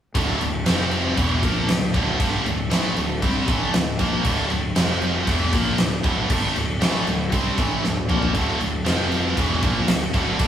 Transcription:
0.15 fingered electric bass D1, distorted electric guitar D2 A2 D3, tonewheel organ D4 A4 E5, kick, crash
0.41 fingered electric bass D1, distorted electric guitar D2 A2, crash
0.66 fingered electric bass F1, distorted electric guitar F2 C3 F3, tonewheel organ F4 C5 G5, snare, crash
0.91 crash
1.17 fingered electric bass E1, distorted electric guitar E2 B2 E3, tonewheel organ D4 A4 E5, kick, crash
1.42 fingered electric bass A#1, distorted electric guitar A#2 F3 A#3, kick, crash
1.68 fingered electric bass D1, distorted electric guitar D2 A2, snare, crash
1.94 fingered electric bass D1, distorted electric guitar D2 A2 D3, kick, crash
2.19 fingered electric bass G1, distorted electric guitar G2 D3 G3, kick, crash
2.45 fingered electric bass D1, distorted electric guitar D2 A2, crash
2.70 fingered electric bass A1, distorted electric guitar A2 E3 A3, snare, crash
2.96 fingered electric bass D1, distorted electric guitar D2 A2, crash
3.22 fingered electric bass C2, distorted electric guitar C3 G3 C4, tonewheel organ G4, kick, crash
3.48 fingered electric bass A1, distorted electric guitar A2 E3 A3, kick, crash
3.73 fingered electric bass D1, distorted electric guitar D2 A2, snare, crash
3.99 fingered electric bass A#1, distorted electric guitar A#2 F3 A#3, kick, crash
4.24 fingered electric bass D1, distorted electric guitar D2 A2 D3, kick, crash
4.50 fingered electric bass D1, distorted electric guitar D2 A2, crash
4.75 fingered electric bass F1, distorted electric guitar F2 C3 F3, tonewheel organ F4 C5 G5, snare, crash
5.02 crash
5.27 fingered electric bass E1, distorted electric guitar E2 B2 E3, tonewheel organ D4 A4 E5, kick, crash
5.52 fingered electric bass A#1, distorted electric guitar A#2 F3 A#3, kick, crash
5.78 fingered electric bass D1, distorted electric guitar D2 A2, snare, crash
6.04 fingered electric bass D1, distorted electric guitar D2 A2 D3, kick, crash
6.30 fingered electric bass G1, distorted electric guitar G2 D3 G3, kick, crash
6.55 fingered electric bass D1, distorted electric guitar D2 A2, crash
6.80 fingered electric bass A1, distorted electric guitar A2 E3 A3, snare, crash
7.06 fingered electric bass D1, distorted electric guitar D2 A2, crash
7.32 fingered electric bass C2, distorted electric guitar C3 G3 C4, kick, crash
7.58 fingered electric bass A1, distorted electric guitar A2 E3 A3, kick, crash
7.83 fingered electric bass D1, distorted electric guitar D2 A2, snare
7.97 high tom
8.09 fingered electric bass A#1, distorted electric guitar A#2 F3 A#3, mid tom
8.22 floor tom
8.34 fingered electric bass D1, distorted electric guitar D2 A2 D3, kick, crash
8.60 fingered electric bass D1, distorted electric guitar D2 A2, crash
8.85 fingered electric bass F1, distorted electric guitar F2 C3 F3, tonewheel organ F4 C5 G5, snare, crash
9.12 crash
9.37 fingered electric bass E1, distorted electric guitar E2 B2 E3, tonewheel organ D4 A4 E5, kick, crash
9.62 fingered electric bass A#1, distorted electric guitar A#2 F3 A#3, kick, crash
9.88 fingered electric bass D1, distorted electric guitar D2 A2, snare, crash
10.13 fingered electric bass D1, distorted electric guitar D2 A2 D3, kick, crash
10.39 fingered electric bass G1, distorted electric guitar G2 D3 G3, kick, crash

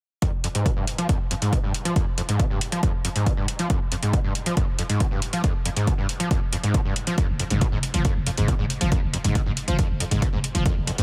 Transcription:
0.22 acid bass F2, kick, closed hi-hat
0.44 acid bass F2, closed hi-hat
0.55 acid bass G#2, closed hi-hat
0.66 acid bass C3, kick, closed hi-hat
0.76 acid bass G2
0.87 closed hi-hat
0.98 acid bass F3, closed hi-hat
1.09 acid bass F2, kick, closed hi-hat
1.31 acid bass F2, closed hi-hat
1.42 acid bass G#2, closed hi-hat
1.53 acid bass C3, kick, closed hi-hat
1.64 acid bass G2
1.74 closed hi-hat
1.85 acid bass F3, closed hi-hat
1.96 acid bass F2, kick, closed hi-hat
2.18 acid bass F2, closed hi-hat
2.29 acid bass G#2, closed hi-hat
2.39 acid bass C3, kick, closed hi-hat
2.50 acid bass G2
2.61 closed hi-hat
2.72 acid bass F3, closed hi-hat
2.83 acid bass F2, kick, closed hi-hat
3.05 acid bass F2, closed hi-hat
3.16 acid bass G#2, closed hi-hat
3.26 acid bass C3, kick, closed hi-hat
3.37 acid bass G2
3.48 closed hi-hat
3.59 acid bass F3, closed hi-hat
3.70 acid bass F2, kick, closed hi-hat
3.92 acid bass F2, closed hi-hat
4.03 acid bass G#2, closed hi-hat
4.13 acid bass C3, kick, closed hi-hat
4.24 acid bass G2
4.35 closed hi-hat
4.46 acid bass F3, closed hi-hat
4.57 acid bass F2, kick, closed hi-hat
4.79 acid bass F2, closed hi-hat
4.89 acid bass G#2, closed hi-hat
5.00 acid bass C3, kick, closed hi-hat
5.11 acid bass G2
5.22 closed hi-hat
5.33 acid bass F3, closed hi-hat
5.44 acid bass F2, kick, closed hi-hat
5.65 acid bass F2, closed hi-hat
5.76 acid bass G#2, closed hi-hat
5.87 acid bass C3, kick, closed hi-hat
5.98 acid bass G2
6.09 closed hi-hat
6.20 acid bass F3, closed hi-hat
6.31 acid bass F2, kick, closed hi-hat
6.52 acid bass F2, closed hi-hat
6.63 acid bass G#2, closed hi-hat
6.74 acid bass C3, kick, closed hi-hat
6.85 acid bass G2
6.96 closed hi-hat
7.07 acid bass F3, closed hi-hat
7.18 acid bass F2, kick, closed hi-hat
7.29 808-style bass F1
7.40 acid bass F2, closed hi-hat
7.50 808-style bass F1, acid bass G#2, closed hi-hat
7.61 acid bass C3, kick, closed hi-hat
7.72 808-style bass F1, acid bass G#2
7.83 closed hi-hat
7.94 808-style bass F1, acid bass F3, closed hi-hat
8.05 acid bass F2, kick, closed hi-hat
8.16 808-style bass F1
8.26 acid bass F2, closed hi-hat
8.37 808-style bass F1, acid bass G#2, closed hi-hat
8.48 acid bass C3, kick, closed hi-hat
8.59 808-style bass F1, acid bass G#2
8.70 closed hi-hat
8.81 808-style bass F1, acid bass F3, closed hi-hat
8.92 acid bass F2, kick, closed hi-hat
9.03 808-style bass F1
9.13 acid bass F2, closed hi-hat
9.24 808-style bass F1, acid bass G#2, closed hi-hat
9.35 acid bass C3, kick, closed hi-hat
9.46 808-style bass F1, acid bass G#2
9.57 closed hi-hat
9.68 808-style bass F1, acid bass F3, closed hi-hat
9.79 acid bass F2, kick, closed hi-hat
9.90 808-style bass F1
10.00 acid bass F2, closed hi-hat
10.11 808-style bass F1, acid bass G#2, closed hi-hat
10.22 acid bass C3, kick, closed hi-hat
10.33 808-style bass F1, acid bass G#2
10.44 closed hi-hat
10.55 808-style bass F1, acid bass F3, closed hi-hat
10.65 acid bass F2, kick, closed hi-hat, riser
10.77 808-style bass F1
10.87 acid bass F2, closed hi-hat
10.98 808-style bass F1, acid bass G#2, closed hi-hat

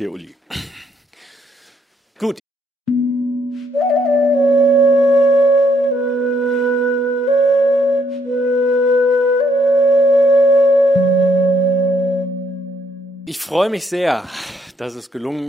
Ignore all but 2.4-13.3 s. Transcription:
2.88 singing bowl B3
3.74 xiao D5
3.81 xiao F#5
3.90 xiao D5
3.96 xiao F#5
4.06 xiao D5
4.25 xiao D5
4.34 xiao C#5
5.84 xiao C#5
5.91 xiao B4
7.28 xiao C#5
8.26 xiao B4
9.40 xiao D5
9.48 xiao C#5
10.95 singing bowl F#3

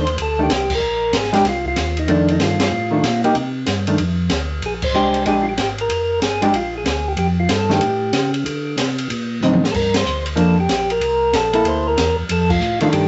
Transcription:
Already playing: tonewheel organ D#2 C5
0.07 ride
0.18 tonewheel organ D2 A4, kick, ride
0.39 hollow-body jazz guitar D#3 A3 D4, tonewheel organ G4
0.49 tonewheel organ C2, kick, snare, hi-hat pedal, ride
0.55 tonewheel organ G4
0.70 kick, crash
0.75 tonewheel organ A#4
0.80 tonewheel organ A#1
1.13 tonewheel organ G#1, kick, snare, hi-hat pedal, ride
1.18 tonewheel organ G#4
1.24 snare
1.33 hollow-body jazz guitar G#3 D4 G4, snare, ride
1.37 tonewheel organ G4
1.45 tonewheel organ C2, kick, snare, ride
1.49 tonewheel organ F4
1.65 tonewheel organ F4, kick
1.76 tonewheel organ D#2, snare, hi-hat pedal, ride
1.97 tonewheel organ D#4, ride
2.08 tonewheel organ F2 D4, hollow-body jazz guitar D#3 A3 D4, kick, ride
2.28 tonewheel organ D#4, ride
2.40 tonewheel organ G2 F4, kick, snare, hi-hat pedal, ride
2.60 snare, ride
2.64 tonewheel organ F4
2.71 tonewheel organ A2
2.91 hollow-body jazz guitar D#3 A3 D4
3.03 tonewheel organ A#2, kick, snare, hi-hat pedal, ride
3.24 hollow-body jazz guitar A#3 D#4 G4, ride
3.35 tonewheel organ C3, kick, ride
3.66 tonewheel organ G2, kick, snare, hi-hat pedal, ride
3.87 hollow-body jazz guitar D#3 A3 D4, ride
3.98 tonewheel organ F2, kick, ride
4.30 tonewheel organ D2, kick, snare, hi-hat pedal, ride
4.62 tonewheel organ A#1 G#4, kick, ride
4.82 tonewheel organ C5, kick, crash
4.94 tonewheel organ C2, hollow-body jazz guitar G#3 D4 G4, hi-hat pedal
5.14 ride
5.26 tonewheel organ A#1 G#4, hollow-body jazz guitar G#3 D4 G4, kick, ride
5.42 tonewheel organ F4
5.49 tonewheel organ G4
5.58 tonewheel organ G#1 G4, kick, snare, hi-hat pedal, ride
5.78 tonewheel organ A#4, ride
5.89 tonewheel organ F1, kick, ride
6.21 tonewheel organ G1 G#4, kick, snare, hi-hat pedal, ride
6.42 hollow-body jazz guitar G#3 D4 G4, tonewheel organ G4, ride
6.53 tonewheel organ A#1 F4, kick, ride
6.77 tonewheel organ G#4
6.85 tonewheel organ D2, kick, snare, hi-hat pedal, ride
7.08 tonewheel organ G4
7.17 tonewheel organ F2 G4, kick, ride
7.40 tonewheel organ F4
7.49 tonewheel organ G2 A4, kick, snare, hi-hat pedal, ride
7.69 hollow-body jazz guitar D#3 A3 D4, tonewheel organ G4, snare
7.81 tonewheel organ A2, kick, ride
8.13 tonewheel organ C#3, kick, snare, hi-hat pedal, ride
8.34 ride
8.45 tonewheel organ D3, kick, ride
8.77 tonewheel organ C3, kick, snare, hi-hat pedal, ride
8.98 ride
9.10 tonewheel organ A#2, kick, ride
9.41 tonewheel organ A2, hollow-body jazz guitar D3 F#3 C4 D#4, hi-hat pedal
9.53 high tom
9.64 snare
9.72 tonewheel organ G2 A4, kick, crash
9.76 tonewheel organ A#4
9.94 tonewheel organ C5, snare, ride
10.06 tonewheel organ D2, hi-hat pedal
10.26 ride
10.36 tonewheel organ F2, hollow-body jazz guitar F3 A#3 D4, kick, ride
10.41 tonewheel organ A4
10.60 tonewheel organ G4
10.69 tonewheel organ A#1 G4, kick, snare, hi-hat pedal, ride
10.90 tonewheel organ A#4, ride
11.01 tonewheel organ C2, kick, ride
11.33 tonewheel organ A#1 A4, kick, snare, hi-hat pedal, ride
11.53 hollow-body jazz guitar A#3 E4 A4, ride
11.65 tonewheel organ D2 C5, kick, ride
11.87 tonewheel organ A#4
11.97 tonewheel organ E2, kick, snare, hi-hat pedal, ride
12.17 tonewheel organ E2
12.29 tonewheel organ F2 A4, kick, ride
12.50 tonewheel organ F4, kick, crash
12.61 tonewheel organ A2, hi-hat pedal
12.80 tonewheel organ A2 F4, hollow-body jazz guitar D#3 A3 D4, ride
12.93 tonewheel organ G2 G4, kick, ride

